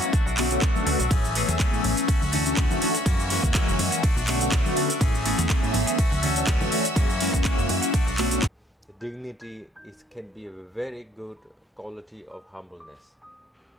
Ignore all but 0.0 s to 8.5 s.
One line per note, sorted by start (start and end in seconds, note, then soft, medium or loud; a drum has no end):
0.00 0.12 E3 medium
0.00 0.12 G#3 medium
0.00 0.12 A#3 medium
0.00 0.12 C#4 medium
0.00 0.13 C#4 medium
0.00 0.12 F#4 medium
0.00 0.13 F#4 medium
0.00 1.10 E5 medium
0.00 1.10 E6 medium
0.00 closed hi-hat medium
0.00 tambourine soft
0.00 cabasa medium
0.04 0.12 A#3 medium
0.13 0.26 A3 medium
0.13 0.27 D4 medium
0.13 0.24 F#4 medium
0.13 kick loud
0.13 closed hi-hat medium
0.13 tambourine soft
0.13 cabasa medium
0.25 0.58 B1 medium
0.25 0.37 D4 medium
0.25 0.37 F#4 medium
0.25 high conga medium
0.25 cabasa soft
0.37 0.49 D3 medium
0.37 0.60 A3 medium
0.37 0.49 A3 medium
0.37 0.49 B3 medium
0.37 0.49 C#4 medium
0.37 0.61 D4 medium
0.37 0.49 F#4 medium
0.37 0.62 F#4 medium
0.37 clap medium
0.37 open hi-hat loud
0.37 tambourine medium
0.51 0.69 D3 medium
0.51 0.69 A3 medium
0.51 0.70 B3 medium
0.51 0.70 C#4 medium
0.51 0.70 F#4 loud
0.51 closed hi-hat soft
0.51 tambourine soft
0.51 cabasa medium
0.61 0.84 A3 medium
0.61 0.86 D4 loud
0.61 0.87 F#4 loud
0.61 kick loud
0.61 clap loud
0.61 closed hi-hat medium
0.61 cabasa medium
0.75 0.85 D3 medium
0.75 0.85 A3 medium
0.75 0.85 B3 medium
0.75 0.85 C#4 medium
0.75 0.85 F#4 loud
0.75 high conga loud
0.75 cabasa soft
0.85 0.97 D2 loud
0.85 0.99 D3 loud
0.85 0.99 A3 medium
0.85 0.99 B3 medium
0.85 0.99 C#4 medium
0.85 1.00 D4 medium
0.85 0.99 F#4 loud
0.85 0.97 F#4 medium
0.85 open hi-hat loud
0.85 tambourine medium
0.99 1.08 B1 medium
0.99 1.11 D4 medium
0.99 1.10 F#4 medium
0.99 closed hi-hat medium
0.99 tambourine medium
0.99 cabasa medium
1.10 1.44 A1 loud
1.10 1.33 E3 medium
1.10 1.23 E3 medium
1.10 1.24 A3 medium
1.10 1.34 A3 medium
1.10 1.24 B3 medium
1.10 1.24 C#4 medium
1.10 1.35 C#4 medium
1.10 1.24 G#4 medium
1.10 1.36 G#4 loud
1.10 8.48 E5 medium
1.10 8.48 E6 medium
1.10 kick loud
1.10 closed hi-hat medium
1.10 ride medium
1.10 tambourine soft
1.10 high conga loud
1.10 cabasa medium
1.25 cabasa soft
1.34 1.48 E3 medium
1.34 1.46 E3 medium
1.34 1.48 A3 medium
1.34 1.46 A3 medium
1.34 1.47 B3 medium
1.34 1.47 C#4 medium
1.34 1.48 C#4 medium
1.34 1.47 G#4 medium
1.34 1.46 G#4 medium
1.34 open hi-hat loud
1.34 tambourine medium
1.47 1.57 E2 loud
1.47 2.07 E3 medium
1.47 2.07 A3 medium
1.47 1.59 A3 medium
1.47 2.07 B3 medium
1.47 2.07 C#4 medium
1.47 1.59 C#4 medium
1.47 1.59 G#4 medium
1.47 2.08 G#4 medium
1.47 closed hi-hat medium
1.47 tambourine soft
1.47 high conga medium
1.47 cabasa medium
1.59 1.97 E3 medium
1.59 1.97 A3 medium
1.59 1.97 C#4 loud
1.59 1.95 G#4 loud
1.59 kick loud
1.59 clap loud
1.59 closed hi-hat medium
1.59 ride medium
1.59 cabasa medium
1.72 1.82 A2 medium
1.72 cabasa soft
1.84 1.94 A1 medium
1.84 open hi-hat medium
1.84 tambourine medium
1.84 high conga medium
1.96 2.06 A3 medium
1.96 2.08 C#4 medium
1.96 2.08 G#4 medium
1.96 closed hi-hat medium
1.96 tambourine medium
1.96 cabasa medium
2.08 2.19 D2 soft
2.08 2.21 A3 medium
2.08 2.22 C#4 loud
2.08 2.19 F#4 loud
2.08 kick loud
2.08 closed hi-hat medium
2.08 ride medium
2.08 cabasa medium
2.20 2.53 D2 medium
2.20 2.32 C#4 medium
2.20 2.32 F#4 medium
2.20 high conga medium
2.20 cabasa soft
2.32 2.44 E3 medium
2.32 2.55 A3 medium
2.32 2.44 A3 medium
2.32 2.44 C#4 medium
2.32 2.56 C#4 medium
2.32 2.44 D4 medium
2.32 2.44 F#4 medium
2.32 2.57 F#4 medium
2.32 open hi-hat loud
2.32 tambourine medium
2.32 low conga medium
2.46 2.64 E3 medium
2.46 2.64 A3 medium
2.46 2.64 C#4 medium
2.46 2.65 D4 medium
2.46 2.65 F#4 loud
2.46 closed hi-hat medium
2.46 tambourine medium
2.46 cabasa medium
2.56 2.67 D2 medium
2.56 2.79 A3 medium
2.56 2.81 C#4 loud
2.56 2.82 F#4 medium
2.56 kick loud
2.56 clap loud
2.56 closed hi-hat medium
2.56 ride medium
2.56 cabasa medium
2.70 2.80 E3 medium
2.70 2.80 A3 medium
2.70 2.80 C#4 medium
2.70 2.80 D4 medium
2.70 2.80 F#4 loud
2.70 high conga loud
2.70 low conga medium
2.70 cabasa soft
2.81 2.94 E3 loud
2.81 2.94 A3 medium
2.81 2.94 C#4 medium
2.81 2.95 C#4 medium
2.81 2.94 D4 medium
2.81 2.95 F#4 loud
2.81 2.93 F#4 medium
2.81 open hi-hat loud
2.81 tambourine medium
2.94 3.06 C#4 medium
2.94 3.06 F#4 medium
2.94 closed hi-hat medium
2.94 tambourine medium
2.94 cabasa medium
3.05 3.39 F#2 loud
3.05 3.28 E3 medium
3.05 3.18 E3 medium
3.05 3.19 G#3 medium
3.05 3.29 A#3 loud
3.05 3.19 A#3 medium
3.05 3.19 C#4 medium
3.05 3.30 C#4 medium
3.05 3.19 F#4 medium
3.05 3.31 F#4 loud
3.05 kick loud
3.05 closed hi-hat medium
3.05 ride medium
3.05 tambourine soft
3.05 high conga loud
3.05 cabasa medium
3.20 cabasa soft
3.29 3.43 E3 medium
3.29 3.41 E3 medium
3.29 3.41 G#3 medium
3.29 3.41 A#3 medium
3.29 3.43 A#3 medium
3.29 3.42 C#4 medium
3.29 3.43 C#4 medium
3.29 3.42 F#4 medium
3.29 3.41 F#4 medium
3.29 open hi-hat loud
3.29 tambourine medium
3.42 3.52 E2 loud
3.42 4.02 E3 medium
3.42 4.02 G#3 medium
3.42 4.02 A#3 medium
3.42 3.54 A#3 medium
3.42 4.02 C#4 medium
3.42 3.54 F#4 medium
3.42 4.03 F#4 medium
3.42 kick medium
3.42 closed hi-hat medium
3.42 tambourine medium
3.42 high conga medium
3.42 low conga medium
3.42 cabasa medium
3.54 3.92 E3 medium
3.54 3.92 A#3 medium
3.54 3.92 C#4 loud
3.54 3.90 F#4 loud
3.54 kick loud
3.54 clap loud
3.54 closed hi-hat medium
3.54 ride medium
3.54 cabasa medium
3.68 3.77 F#1 medium
3.68 cabasa soft
3.79 3.89 F#2 medium
3.79 open hi-hat medium
3.79 tambourine medium
3.79 high conga medium
3.91 4.02 A#3 medium
3.91 4.04 C#4 medium
3.91 4.03 F#4 medium
3.91 closed hi-hat medium
3.91 tambourine soft
3.91 cabasa medium
4.03 4.16 A3 medium
4.03 4.17 D4 medium
4.03 4.14 F#4 loud
4.03 kick loud
4.03 closed hi-hat medium
4.03 ride medium
4.03 tambourine soft
4.03 cabasa medium
4.16 4.48 B1 medium
4.16 4.28 D4 medium
4.16 4.27 F#4 medium
4.16 high conga medium
4.16 cabasa soft
4.27 4.39 D3 medium
4.27 4.50 A3 medium
4.27 4.39 A3 medium
4.27 4.39 B3 medium
4.27 4.39 C#4 medium
4.27 4.52 D4 medium
4.27 4.39 F#4 medium
4.27 4.52 F#4 medium
4.27 clap medium
4.27 open hi-hat loud
4.27 tambourine loud
4.40 4.59 D3 loud
4.40 4.59 A3 medium
4.40 4.60 B3 medium
4.40 4.60 C#4 medium
4.40 4.60 F#4 loud
4.40 closed hi-hat medium
4.40 tambourine medium
4.40 cabasa medium
4.51 4.62 B1 medium
4.51 4.74 A3 medium
4.51 4.76 D4 loud
4.51 4.77 F#4 loud
4.51 kick loud
4.51 clap loud
4.51 closed hi-hat medium
4.51 ride medium
4.51 cabasa medium
4.65 4.75 D3 medium
4.65 4.75 A3 medium
4.65 4.75 B3 medium
4.65 4.75 C#4 medium
4.65 4.75 F#4 loud
4.65 high conga medium
4.65 cabasa soft
4.76 4.89 D3 loud
4.76 4.89 A3 medium
4.76 4.89 B3 medium
4.76 4.89 C#4 medium
4.76 4.90 D4 medium
4.76 4.89 F#4 loud
4.76 4.88 F#4 medium
4.76 open hi-hat medium
4.76 tambourine medium
4.89 5.02 D4 medium
4.89 5.01 F#4 medium
4.89 closed hi-hat medium
4.89 tambourine medium
4.89 cabasa medium
5.00 5.34 A1 loud
5.00 5.23 E3 medium
5.00 5.13 E3 medium
5.00 5.14 A3 medium
5.00 5.25 A3 medium
5.00 5.14 B3 medium
5.00 5.14 C#4 medium
5.00 5.26 C#4 loud
5.00 5.14 G#4 medium
5.00 5.26 G#4 loud
5.00 kick loud
5.00 closed hi-hat medium
5.00 ride medium
5.00 tambourine soft
5.00 high conga loud
5.00 cabasa medium
5.15 cabasa soft
5.24 5.38 E3 medium
5.24 5.36 E3 medium
5.24 5.36 A3 medium
5.24 5.39 A3 medium
5.24 5.36 B3 medium
5.24 5.37 C#4 medium
5.24 5.38 C#4 medium
5.24 5.37 G#4 medium
5.24 5.36 G#4 medium
5.24 open hi-hat loud
5.24 tambourine loud
5.37 5.47 E2 loud
5.37 5.97 E3 medium
5.37 5.97 A3 medium
5.37 5.49 A3 medium
5.37 5.97 B3 medium
5.37 5.97 C#4 medium
5.37 5.49 G#4 medium
5.37 5.98 G#4 medium
5.37 closed hi-hat medium
5.37 tambourine medium
5.37 high conga medium
5.37 cabasa medium
5.49 5.87 E3 medium
5.49 5.87 A3 medium
5.49 5.87 C#4 medium
5.49 5.85 G#4 medium
5.49 kick loud
5.49 clap loud
5.49 closed hi-hat medium
5.49 ride medium
5.49 cabasa medium
5.63 5.72 A2 medium
5.63 cabasa soft
5.74 5.84 A1 medium
5.74 open hi-hat medium
5.74 tambourine medium
5.74 high conga medium
5.86 5.97 A3 soft
5.86 5.98 C#4 medium
5.86 5.98 G#4 medium
5.86 closed hi-hat medium
5.86 tambourine medium
5.86 cabasa medium
5.98 6.09 D2 soft
5.98 6.11 A3 medium
5.98 6.12 C#4 medium
5.98 6.09 F#4 loud
5.98 kick loud
5.98 closed hi-hat medium
5.98 ride medium
5.98 tambourine soft
5.98 cabasa medium
6.11 6.44 D2 medium
6.11 6.23 C#4 medium
6.11 6.23 F#4 medium
6.11 high conga medium
6.11 cabasa soft
6.22 6.34 E3 medium
6.22 6.45 A3 medium
6.22 6.34 A3 medium
6.22 6.34 C#4 medium
6.22 6.47 C#4 medium
6.22 6.34 D4 medium
6.22 6.34 F#4 medium
6.22 6.48 F#4 medium
6.22 open hi-hat loud
6.22 tambourine loud
6.22 low conga medium
6.35 6.54 E3 loud
6.35 6.55 A3 medium
6.35 6.55 C#4 medium
6.35 6.55 D4 medium
6.35 6.55 F#4 loud
6.35 closed hi-hat medium
6.35 tambourine medium
6.35 cabasa medium
6.47 6.58 D2 medium
6.47 6.70 A3 medium
6.47 6.71 C#4 loud
6.47 6.73 F#4 loud
6.47 kick loud
6.47 clap loud
6.47 closed hi-hat medium
6.47 ride medium
6.47 cabasa medium
6.60 6.70 E3 medium
6.60 6.70 A3 medium
6.60 6.70 C#4 medium
6.60 6.70 D4 medium
6.60 6.70 F#4 loud
6.60 high conga loud
6.60 low conga loud
6.60 cabasa soft
6.71 6.84 E3 loud
6.71 6.84 A3 medium
6.71 6.85 C#4 medium
6.71 6.85 D4 medium
6.71 6.85 F#4 loud
6.71 6.83 F#4 medium
6.71 open hi-hat medium
6.71 tambourine loud
6.84 6.96 C#4 medium
6.84 6.96 F#4 medium
6.84 closed hi-hat medium
6.84 tambourine medium
6.84 cabasa medium
6.95 7.29 F#2 loud
6.95 7.18 E3 medium
6.95 7.09 E3 medium
6.95 7.09 G#3 medium
6.95 7.20 A#3 loud
6.95 7.09 A#3 medium
6.95 7.09 C#4 medium
6.95 7.21 C#4 loud
6.95 7.09 F#4 medium
6.95 7.21 F#4 loud
6.95 kick loud
6.95 closed hi-hat medium
6.95 ride medium
6.95 tambourine soft
6.95 high conga medium
6.95 cabasa medium
7.10 cabasa soft
7.20 7.33 E3 medium
7.20 7.32 E3 medium
7.20 7.32 G#3 medium
7.20 7.34 A#3 medium
7.20 7.32 A#3 medium
7.20 7.32 C#4 medium
7.20 7.33 C#4 medium
7.20 7.32 F#4 medium
7.20 7.31 F#4 medium
7.20 open hi-hat loud
7.20 tambourine loud
7.33 7.43 E2 loud
7.33 7.92 E3 medium
7.33 7.92 G#3 medium
7.33 7.93 A#3 medium
7.33 7.44 A#3 medium
7.33 7.93 C#4 medium
7.33 7.45 C#4 medium
7.33 7.45 F#4 medium
7.33 7.93 F#4 medium
7.33 kick medium
7.33 closed hi-hat medium
7.33 tambourine medium
7.33 high conga medium
7.33 low conga medium
7.33 cabasa medium
7.44 7.82 E3 medium
7.44 7.83 A#3 medium
7.44 7.82 C#4 medium
7.44 7.80 F#4 loud
7.44 kick loud
7.44 clap loud
7.44 closed hi-hat medium
7.44 ride medium
7.44 tambourine soft
7.44 cabasa medium
7.58 7.67 F#1 medium
7.58 cabasa soft
7.69 7.80 F#2 medium
7.69 open hi-hat medium
7.69 tambourine medium
7.69 high conga medium
7.81 7.93 A#3 medium
7.81 7.94 C#4 medium
7.81 7.93 F#4 medium
7.81 closed hi-hat medium
7.81 tambourine medium
7.81 cabasa medium
7.93 8.06 A3 medium
7.93 8.07 D4 loud
7.93 8.05 F#4 loud
7.93 kick loud
7.93 closed hi-hat medium
7.93 ride medium
7.93 cabasa medium
8.06 8.39 B1 medium
8.06 8.18 D4 soft
8.06 8.18 F#4 medium
8.06 high conga medium
8.06 cabasa soft
8.17 8.29 D3 medium
8.17 8.41 A3 medium
8.17 8.29 A3 medium
8.17 8.29 B3 medium
8.17 8.29 C#4 medium
8.17 8.42 D4 medium
8.17 8.29 F#4 medium
8.17 8.43 F#4 medium
8.17 clap medium
8.17 open hi-hat loud
8.17 tambourine loud
8.31 8.48 D3 medium
8.31 8.48 A3 medium
8.31 8.48 B3 medium
8.31 8.48 C#4 medium
8.31 8.48 F#4 loud
8.31 closed hi-hat medium
8.31 tambourine medium
8.31 cabasa medium
8.42 8.48 B1 medium
8.42 8.48 A3 medium
8.42 8.48 F#4 loud
8.42 kick loud
8.42 snare medium
8.42 clap loud
8.42 closed hi-hat medium
8.42 ride medium
8.42 cabasa medium